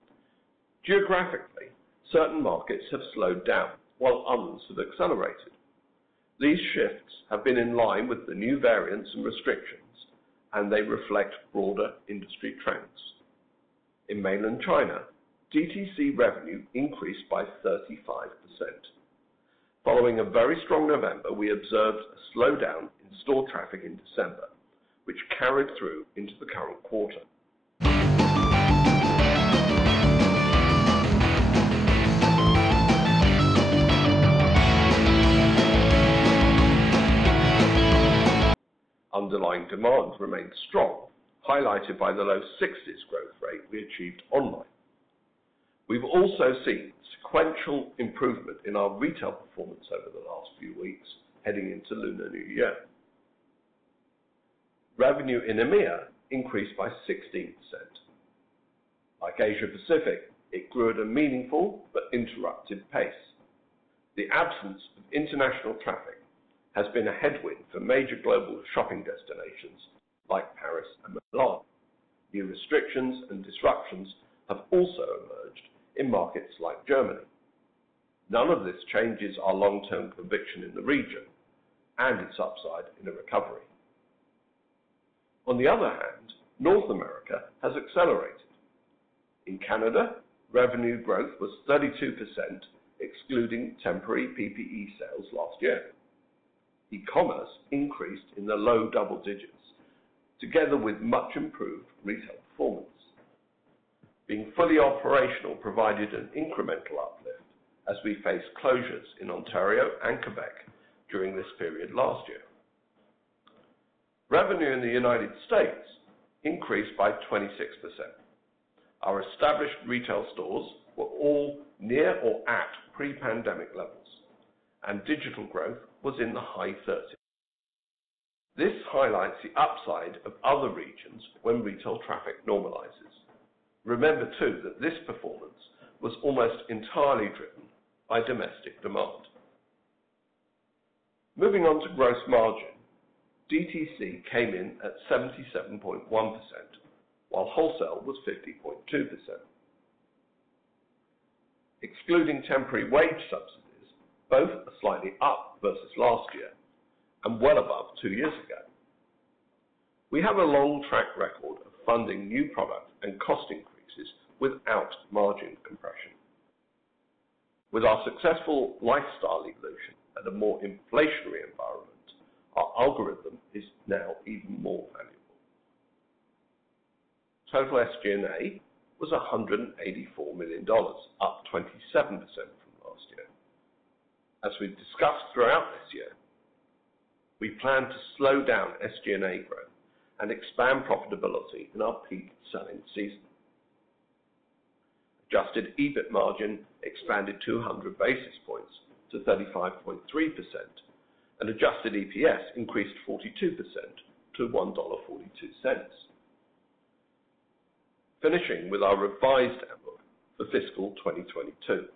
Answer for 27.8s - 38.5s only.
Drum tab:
CC |----------------|x---------------|----------------|----------------|
HH |o-o-o-o-o-o-o---|--o-o-o-o-o-o-o-|o-o-o-o-o-o-o-o-|o-o-o-o-o-o-o-o-|
SD |----o-------o-o-|----o-------o---|----o-------o---|----o-------o---|
T1 |----------------|----------------|----------------|----------------|
T2 |----------------|----------------|----------------|----------------|
FT |----------------|----------------|----------------|----------------|
BD |o------oo-o-----|o------oo-o-----|o------oo-o-----|o------oo-o-----|

CC |----------------|x---------------|----------------|----------------|
HH |o-o-o-o---------|----o---o---o---|o---o---o---o---|o---o---o---o---|
SD |----o---o-------|----o-------o---|----o-------o---|----o-------o---|
T1 |----------o-----|----------------|----------------|----------------|
T2 |------------o---|----------------|----------------|----------------|
FT |--------------o-|----------------|----------------|----------------|
BD |o------oo-------|o-----o-o-----o-|o-----o-o-----o-|o-----o-o-----o-|